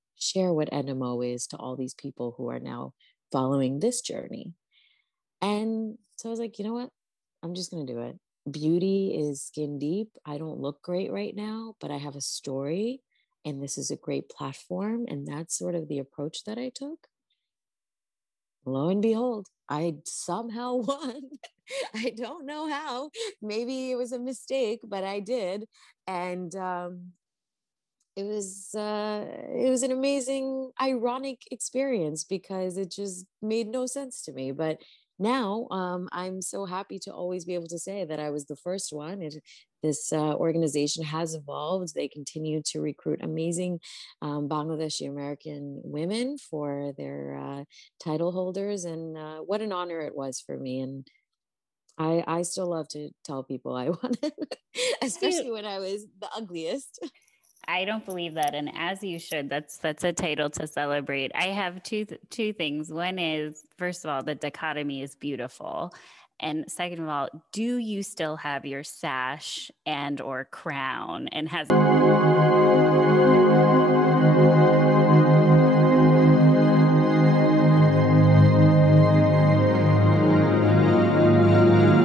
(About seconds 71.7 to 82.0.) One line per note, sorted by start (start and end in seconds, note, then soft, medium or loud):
71.70 82.05 D#3 medium
71.70 77.49 G#3 medium
71.70 82.05 G#3 medium
71.70 81.21 C4 medium
71.70 82.05 D#4 medium
71.70 77.52 F#4 medium
71.70 71.86 G#4 medium
71.70 79.35 C5 medium
77.49 82.05 G#2 medium
78.31 82.05 F#3 medium
78.65 82.05 A#3 medium
79.45 82.05 F4 medium
81.58 82.05 A#4 medium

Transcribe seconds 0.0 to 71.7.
share what NMO is to all these people who are now following this journey? And so I was like, you know what? I'm just going to do it. Beauty is skin deep. I don't look great right now, but I have a story and this is a great platform. And that's sort of the approach that I took lo and behold, I somehow won. I don't know how. Maybe it was a mistake, but I did. And um, it was uh, it was an amazing, ironic experience because it just made no sense to me. But now um, I'm so happy to always be able to say that I was the first one. It this uh, organization has evolved. They continue to recruit amazing um, Bangladeshi American women for their uh, title holders, and uh, what an honor it was for me. And I, I still love to tell people I won especially when I was the ugliest. I don't believe that, and as you should. That's that's a title to celebrate. I have two two things. One is, first of all, the dichotomy is beautiful, and second of all, do you still have your sash and or crown, and has